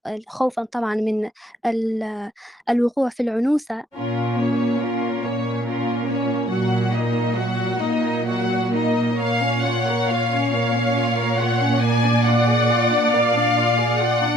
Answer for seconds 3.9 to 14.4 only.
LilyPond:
<<
  \new Staff \with { instrumentName = "Violin section" } { \time 12/8 \key bes \minor \tempo 4. = 46 bes'8 des''8 bes'8 des''8 bes'8 des''8 ges''8 ees''8 ges''8 ees''8 ges''8 ees''8 | f''8 ges''8 f''8 f''4 ges''8 aes''8 ges''4 f''4 ges''8 | }
  \new Staff \with { instrumentName = "Violin section" } { \time 12/8 \key bes \minor << { f'8 des'8 f'8 des'8 f'8 des'8 ges'8 ees'8 ges'8 ees'8 ges'8 ees'8 | des''2. d''2. | } \\ { r1. | bes16 des'16 f'16 bes'16 f'16 des'16 bes16 des'16 f'16 bes'16 f'16 des'16 bes16 d'16 f'16 aes'16 f'16 d'16 bes16 d'16 f'16 aes'16 f'16 d'16 | } >> }
  \new Staff \with { instrumentName = "Viola section" } { \time 12/8 \key bes \minor des'8 bes8 des'8 bes8 des'8 bes8 ges8 bes8 ges8 bes8 ges8 bes8 | r2. d''2. | }
  \new Staff \with { instrumentName = "Cello section" } { \clef bass \time 12/8 \key bes \minor bes,4. bes,4. bes,4. bes,4. | bes,1. | }
>>